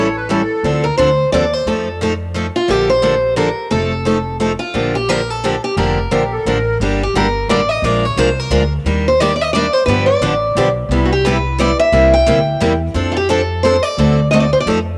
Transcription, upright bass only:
Already playing: A1
0.63 D2
0.98 D2
1.32 D#2
1.66 F2
2.68 A#1
3.71 F1
4.74 A#1
5.77 F1
6.11 A#1
6.45 A1
6.80 G1
7.14 G1
7.48 A1
7.82 A#1
8.16 C2
8.50 D2
8.85 D#2
9.87 G2
10.21 A1
10.55 B1
10.89 C2
11.92 C2
12.27 D2
12.61 E2
12.94 F2
13.97 D2
14.66 F2

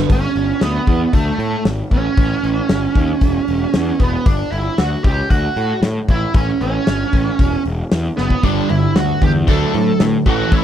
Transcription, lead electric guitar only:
0.12 C#4
0.63 B3
1.14 A3
1.93 C#4
3.99 B3
4.26 D4
4.52 E4
4.78 F#4
5.04 G4
5.30 F#4
6.11 E4
6.36 C#4
6.62 C#4
8.17 B3
8.44 D4
8.70 E4
8.96 F#4
9.24 G4
9.49 A4
10.27 F#4
10.53 E4

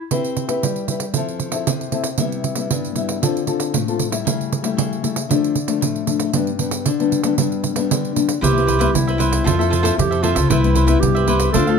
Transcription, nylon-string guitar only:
0.11 C4 E4 G4 B4
0.48 E4 G4 B4
0.63 G3
0.89 E4 G4 B4
1.15 F3 C4 E4 A4
1.51 C4 E4 A4
1.67 C3
1.92 C4 E4 A4
2.19 C3 G3 B3 E4
2.57 G3 B3 E4
2.71 G2
2.95 G3 B3 E4
3.22 D3 C4 F4 A4
3.47 C4 F4 A4
3.74 A2
3.88 C4 F4 A4
4.11 G3 A3 E4
4.25 C#3
4.62 G3 A3 E4
4.77 C#3
5.02 G3 A3 E4
5.29 D3 F3 A3 D4
5.67 F3 A3 D4
5.81 A2
6.06 F3 A3 D4
6.34 G2 G3 B3 D4
6.59 G3 B3 D4
6.86 D3
6.99 G3 B3 D4
7.24 G3 B3 D4
7.38 G2 G3 B3 D4
7.76 G3 B3 D4
7.91 D3
8.16 G3 B3 D4
8.42 C3 G3 B3 E4
8.56 G3 B3 E4
8.80 G3 B3 E4
8.94 G2
9.19 G3 B3 E4
9.46 F3 C4 E4 A4
9.58 C4 E4 A4
9.82 C4 E4 A4
9.98 C3
10.24 C4 E4 A4
10.51 C3 G3 B3 E4
10.63 G3 B3 E4
10.88 G3 B3 E4
11.02 G2
11.27 G3 B3 E4
11.54 D3 A3 C4 F4
11.68 A3 C4 F4

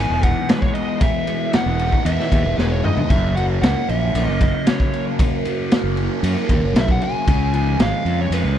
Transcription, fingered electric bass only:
0.10 E1
1.66 E1
2.05 E2
2.32 D#2
2.44 E1
2.58 E1
3.10 F#1
3.62 C#2
3.89 A#1
4.14 A#1
4.27 F#1
5.83 F#1
6.23 F#2
6.49 D#2
6.61 F#1
6.73 B1
7.27 C#2
7.79 G#1
8.05 F2
8.30 F2
8.44 C#2

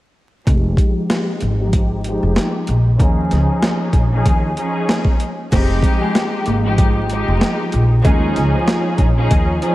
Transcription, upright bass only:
0.47 F1
1.42 G#1
2.23 F1
2.68 A#1
3.00 D#2
3.32 C#2
3.93 A#1
4.26 D#2
5.52 F1
6.47 G#1
7.28 F1
7.74 A#1
8.05 D#2
8.37 C#2
8.99 A#1
9.31 D#2

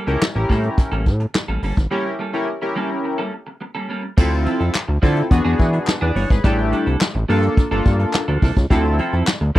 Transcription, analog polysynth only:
0.07 C#4 E4 G4 A#4
0.35 C#4 E4 G4 A#4
1.91 C#4 E4 G4 A#4
2.33 C#4 E4 G4 A#4
2.62 C#4 E4 G4 A#4
4.17 C4 E4 F4 A4
5.02 C4 E4 F4 A4
5.31 B3 D4 F#4 G#4
5.45 B3 D4 F#4 G#4
6.02 B4 D5
6.16 C#5
6.30 G#4 B4
6.44 A3 D4 E4 G4
7.29 A#3 D4 F4 A4
7.71 A#3 D4 F4 A4
8.70 C4 E4 F4 A4
9.55 C4

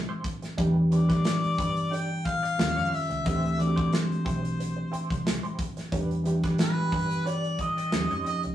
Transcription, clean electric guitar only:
0.09 E4 G4 C5
0.24 muted clean electric guitar stroke
0.42 muted clean electric guitar stroke
0.58 D4 G4 B4
0.92 muted clean electric guitar stroke
1.09 D4 G4 B4
1.24 muted clean electric guitar stroke
1.58 D4 G4 B4
1.77 muted clean electric guitar stroke
1.92 D4 G4 D5
2.26 muted clean electric guitar stroke
2.43 D4 G4 D5
2.59 muted clean electric guitar stroke
2.76 F4 G4 C#5
2.92 muted clean electric guitar stroke
3.10 muted clean electric guitar stroke
3.25 E4 G4 C5
3.58 muted clean electric guitar stroke
3.76 E4 G4 C5
3.91 muted clean electric guitar stroke
4.25 E4 G4 C5
4.42 muted clean electric guitar stroke
4.59 muted clean electric guitar stroke
4.76 muted clean electric guitar stroke
4.92 E4 G4 C5
5.10 muted clean electric guitar stroke
5.25 muted clean electric guitar stroke
5.43 E4 G4 C5
5.59 muted clean electric guitar stroke
5.77 muted clean electric guitar stroke
5.92 D4 G4 B4
6.26 muted clean electric guitar stroke
6.44 D4 G4 B4
6.60 muted clean electric guitar stroke
6.92 D4 G4 B4
7.11 muted clean electric guitar stroke
7.25 D4 G4 D5
7.60 muted clean electric guitar stroke
7.77 D4 G4 D5
8.11 F4 G4 C#5
8.26 muted clean electric guitar stroke
8.44 muted clean electric guitar stroke

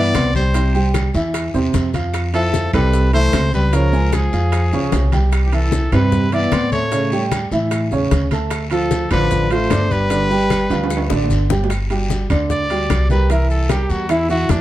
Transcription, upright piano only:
Already playing: E3 E4 E5
0.15 C4 C5 C6
0.55 C3 C4 C5
0.74 G3 G4 G5
1.14 E3 E4 E5
1.54 C3 C4 C5
1.94 F3 F4 F5
2.33 F3 E4 E5
2.74 C3 C4 A4
3.13 E3 E4 E5
3.33 C4 C5 C6
3.73 C#3 C#4 C#5
3.93 G#3 G#4 G#5
4.33 F3 F4 F5
4.73 C#3 C#4 C#5
5.13 G3 G4 G5
5.53 E3 E4 E5
5.92 C3 C4 B4
6.33 E3 E4 E5
6.52 C4 C5 C6
6.92 C#3 C#4 C#5
7.12 G3 G4 G5
7.52 E3 E4 E5
7.92 C#3 C#4 C#5
8.32 A3 A4 A5
8.71 F3 F4 F5
9.11 D3 D4 D5
9.51 F3 F4 F5
9.71 D4 D5 D6
10.10 D3 D4 D5
10.30 G3 G4 G5
10.70 F3 F4 F5
11.10 D3 D4 D5
11.50 G3 G4 G5
11.90 G3 F#4 G4
12.30 D3 D4 D5
12.71 G3 F#4 G4
13.10 G3 G4 A#4
13.30 E3 E4 E5
13.70 G3 G4 A#4
14.09 E3 E4 E5
14.29 E3 E4 E5

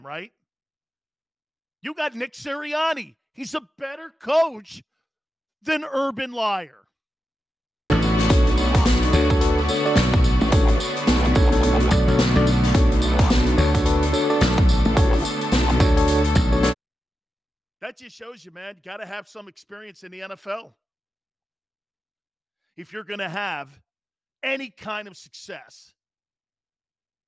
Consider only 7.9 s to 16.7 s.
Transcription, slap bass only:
7.91 A1
9.13 D2
9.97 B1
11.91 B1
12.08 B1
12.36 B1
13.58 D2
14.41 B1
15.80 D2
16.36 B1

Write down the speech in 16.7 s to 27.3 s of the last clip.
That just shows you, man, you got to have some experience in the NFL if you're going to have any kind of success.